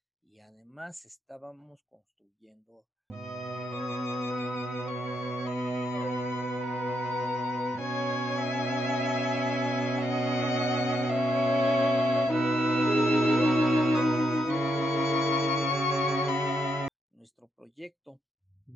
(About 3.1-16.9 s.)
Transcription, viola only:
3.15 D#5
3.72 C#5
4.31 B4
4.86 C#5
5.45 D#5
6.05 B4
7.81 C#5
8.37 E5
10.01 D#5
11.11 C#5
12.30 B4
12.87 G#4
13.40 C#5
13.96 B4
14.54 A#4
15.67 C#5
16.28 E5

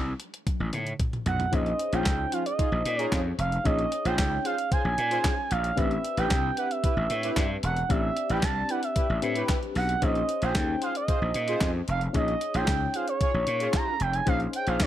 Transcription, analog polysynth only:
1.92 F3 C#4 F4
2.32 F3 C#4 F4
2.58 D#4 F4 G#4
2.98 D#4 F4 G#4
4.05 F4 G#4 C5
4.44 F4 G#4 C5
4.71 F4 G#4 C5
5.11 F4 G#4 C5
6.17 E4 G4 B4
6.58 E4 G4 B4
6.83 E4 G4 B4
7.24 E4 G4 B4
8.30 E4 G4 B4
8.70 E4 G4 B4
8.96 E4 G4 B4
9.36 E4 G4 B4
10.42 F4 G#4 C5
10.81 F4 G#4 C5
11.08 F4 G#4 C5
11.48 F4 G#4 C5
12.54 F4 G#4 C5
12.95 F4 G#4 C5
13.21 F4 G#4 C#5
13.61 F4 G#4 C#5
14.67 F4 G#4 C5

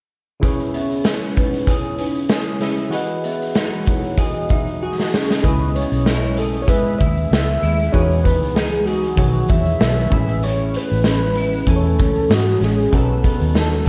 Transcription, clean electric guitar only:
0.42 C#3
0.73 B3
1.05 C#4
1.36 B3
1.67 G#4
1.99 C#4
2.30 G#4
2.62 C#4
2.92 E3
3.25 B3
3.57 D#4
3.88 B3
4.19 G#4
4.50 D#4
4.82 G#4
5.14 C#3
5.45 C#3 G#4
5.76 B3
6.08 E4
6.39 G#4
6.69 G#3
7.01 E4
7.32 B3
7.62 E4
7.93 E3 G#4
8.25 B3
8.56 D#4
8.87 G#4
9.18 F#3
9.80 B3
10.11 A2
10.43 A2 E4
11.06 C#4
11.37 E4
11.67 E3
11.99 C#4
12.30 G#3
12.62 C#4
12.93 B2 A4
13.23 B3
13.54 D#4

